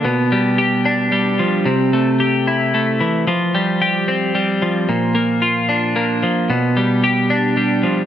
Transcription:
\new Staff \with { instrumentName = "Clean electric guitar" } { \clef bass \time 3/4 \key g \mixolydian \tempo 4 = 112 b,8 g8 g'8 d'8 g8 f8 | c8 a8 g'8 e'8 a8 e8 | f8 g8 g'8 c'8 g8 f8 | bes,8 bes8 f'8 d'8 bes8 f8 |
b,8 g8 g'8 d'8 g8 f8 | }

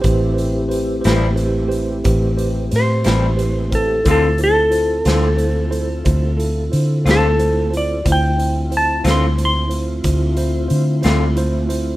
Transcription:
<<
  \new Staff \with { instrumentName = "Electric slide guitar" } { \time 12/8 \key d \dorian \tempo 4. = 60 r1 c''4. a'8 | a'8 a'2. r4 a'4 d''8 | g''4 a''8 c'''8 c'''2. r4 | }
  \new Staff \with { instrumentName = "Tine electric piano" } { \time 12/8 \key d \dorian <g' b' c''>8 <g' b' c''>8 <g' b' c''>8 <g' b' c''>8 <g' b' c''>8 <g' b' c''>8 <g' b' c''>8 <g' b' c''>8 <g' b' c''>8 <g' b' c''>8 <g' b' c''>8 <g' b' c''>8 | <e' f' c''>8 <e' f' c''>8 <e' f' c''>8 <e' f' c''>8 <e' f' c''>8 <e' f' c''>8 <e' f' c''>8 <e' f' a'>8 <e' f' c''>8 <e' f' c''>8 <e' f' c''>8 <e' f' c''>8 | <e' f' c''>8 <e' f' c''>8 <e' f' c''>8 <e' f' c''>8 <e' f' c''>8 <e' f' c''>8 <e' f' c''>8 <e' f' c''>8 <e' f' c''>8 <e' f' c''>8 <e' f' c''>8 <e' f' c''>8 | }
  \new Staff \with { instrumentName = "Tonewheel organ" } { \time 12/8 \key d \dorian <a c' e' g'>1. | <c' e' f' a'>1. | <a c' e' f'>1. | }
  \new Staff \with { instrumentName = "Clean electric guitar" } { \time 12/8 \key d \dorian r4. <a, g c' e'>8 r2 r8 <a, g c' e'>8 r4 | <d a c' f'>8 r4 <d a c' f'>8 r2 r8 <d a c' f'>8 r4 | r4. <d a c' f'>8 r2 r8 <d a c' f'>8 r4 | }
  \new Staff \with { instrumentName = "Fingered electric bass" } { \clef bass \time 12/8 \key d \dorian a,,4. a,,4. a,,4 a,8 a,,4. | d,4. d,4. d,4 d8 d,4. | d,4. d,4. d,4 d8 d,4. | }
  \new DrumStaff \with { instrumentName = "Drums" } \drummode { \time 12/8 <hh bd>8 hh8 hh8 <hh sn>8 hh8 hh8 <hh bd>8 hh8 <hh sn>8 <hh sn>8 hh8 <hh bd>8 | <hh bd>8 hh8 hh8 <hh sn>8 hh8 hh8 <hh bd>8 hh8 hh8 <hh sn>8 hh8 hh8 | <hh bd>8 hh8 hh8 <hh sn>8 hh8 hh8 <hh bd>8 hh8 hh8 <hh sn>8 hh8 hh8 | }
>>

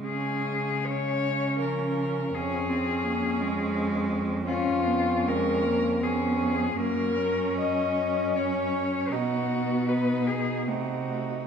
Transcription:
<<
  \new Staff \with { instrumentName = "Cello" } { \time 3/4 \key des \major \tempo 4 = 79 aes'4 des''4 bes'4 | aes'2~ aes'8 r8 | \key fis \major f'4 ais'4 aes'4 | ais'4 dis''4 cis''4 |
fis'4 b'8 gis'8 ges'4 | }
  \new Staff \with { instrumentName = "Cello" } { \time 3/4 \key des \major des'4 des'2 | des'2. | \key fis \major des'2 des'4 | cis'2 cis'4 |
dis'4 dis'4 ees'4 | }
  \new Staff \with { instrumentName = "Cello" } { \time 3/4 \key des \major aes2 f4 | des'8 c'8 bes8 aes4. | \key fis \major des'8 b8 aes8 ais8 b4 | ais8 cis'2~ cis'8 |
b2 a8 a8 | }
  \new Staff \with { instrumentName = "Cello" } { \clef bass \time 3/4 \key des \major des2. | f,2.~ | \key fis \major f,2. | fis,2. |
b,2 c4 | }
>>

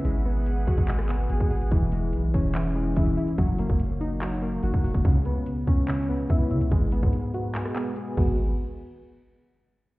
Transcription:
<<
  \new Staff \with { instrumentName = "Analog synth pad" } { \time 4/4 \key gis \minor \tempo 4 = 144 <b gis' fis''>1 | r1 | r1 | r1 |
r1 | r1 | }
  \new Staff \with { instrumentName = "Synth keys" } { \time 4/4 \key gis \minor gis8 b4 fis'8 gis8 b8 gis'8 gis'8 | e8 gis4 cis'8 e8 gis8 e'8 e'8 | fis8 ais4 dis'8 fis8 ais8 fis'8 fis'8 | cis8 b4 cis'8 cis8 b8 e'8 e'8 |
gis8 b4 fis'8 gis8 b8 gis'8 <gis b fis'>8 | r1 | }
  \new Staff \with { instrumentName = "808-style bass" } { \clef bass \time 4/4 \key gis \minor gis,,4. gis,,16 gis,,4~ gis,,16 gis,,16 gis,,8. | e,,4 b,,8 e,,4. e,,8 r8 | fis,,8. fis,,2~ fis,,16 fis,,16 fis,,8 fis,,16 | cis,4 r8 cis,4. cis,8 cis16 cis,16 |
gis,,8. gis,4~ gis,16 r4. gis,,8~ | gis,,8 r2. r8 | }
  \new DrumStaff \with { instrumentName = "Drums" } \drummode { \time 4/4 hh4 hh8 <hh bd>32 hh32 <hh bd>32 hh32 <hc hh>16 ss16 <hc hh>8 hh16 bd16 hh32 hh32 hh32 hh32 | <hh bd>8 hh8 hh8 <hh bd>8 <hc hh>4 <hh bd>8 hh16 hh16 | <hh bd>8 hh16 bd16 hh8 hh8 <hc hh>4 hh16 bd16 <hh hho>16 <hh bd>16 | <hh bd>8 hh8 hh8 <hh bd>8 <hc hh>4 <hh bd>8 hh16 hh16 |
<hh bd>8 hh16 bd16 hh8 hh8 <hc hh>16 ss16 hc8 hh8 <cymc bd>8 | r4 r4 r4 r4 | }
>>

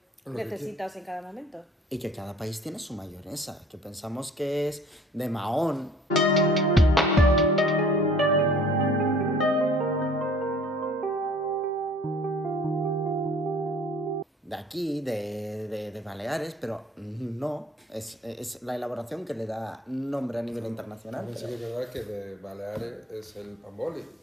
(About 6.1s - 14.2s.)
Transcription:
<<
  \new Staff \with { instrumentName = "Synth pluck" } { \time 4/4 \key ees \major \tempo 4 = 148 ees''2~ ees''8 d''4 ees''8 | r4 d''2 r4 | ees''2. r4 | r1 |
r1 | }
  \new Staff \with { instrumentName = "Synth keys" } { \time 4/4 \key ees \major <ees f' g'>8 g'8 f'8 ees8 g'8 f'4 g'8 | aes'4. aes'4 aes8 aes'8 g'8 | c'8 c''8 bes'8 c'8 c''8 bes'4 c''8 | g'4. g'4 ees8 g'8 f'8 |
ees8 g'8 f'8 ees8 g'8 f'4 g'8 | }
  \new Staff \with { instrumentName = "Ambient pad" } { \time 4/4 \key ees \major <ees g ees' f'>1 | <aes, d bes c' g''>1 | r1 | r1 |
r1 | }
  \new DrumStaff \with { instrumentName = "Drums" } \drummode { \time 4/4 hh8 hh8 hh8 <hh bd>8 <hc hh>8 bd8 hh8 hh16 hh16 | r4 r4 r4 r4 | r4 r4 r4 r4 | r4 r4 r4 r4 |
r4 r4 r4 r4 | }
>>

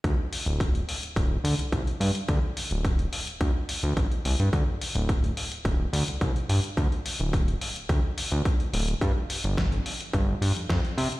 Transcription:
<<
  \new Staff \with { instrumentName = "Analog synth bass" } { \clef bass \time 4/4 \key d \minor \tempo 4 = 107 d,16 r8 d,,8. r8 d,,8 d,16 c,16 c,16 r16 g,16 r16 | d,16 r8 d,,8. r8 d,16 r8 d,16 a,,16 r16 c,16 g,16 | d,16 r8 d,,8. r8 d,,8 d,16 c,16 c,16 r16 g,16 r16 | d,16 r8 d,,8. r8 d,16 r8 d,16 r8 d,,8 |
g,16 r8 g,,8. r8 g,,8 g,16 f,16 f,16 r16 c16 r16 | }
  \new DrumStaff \with { instrumentName = "Drums" } \drummode { \time 4/4 <hh bd>8 hho16 hh16 <hh bd>16 hh16 hho16 hh16 <hh bd>8 hho16 hh16 <hh bd>16 hh16 hho16 hh16 | <hh bd>8 hho16 hh16 <hh bd>16 hh16 hho16 hh16 <hh bd>8 hho8 <hh bd>16 hh16 hho16 hh16 | <hh bd>8 hho16 hh16 <hh bd>16 hh16 hho16 hh16 <hh bd>8 hho16 hh16 <hh bd>16 hh16 hho16 hh16 | <hh bd>16 hh16 hho16 hh16 <hh bd>16 hh16 hho16 hh16 <hh bd>8 hho16 hh16 <hh bd>16 hh16 hho16 hh16 |
<hh bd>8 hho16 hh16 <hh bd sn>16 hh16 hho16 hh16 <hh bd>8 hho16 hh16 <hh bd sn>16 hh16 hho16 hh16 | }
>>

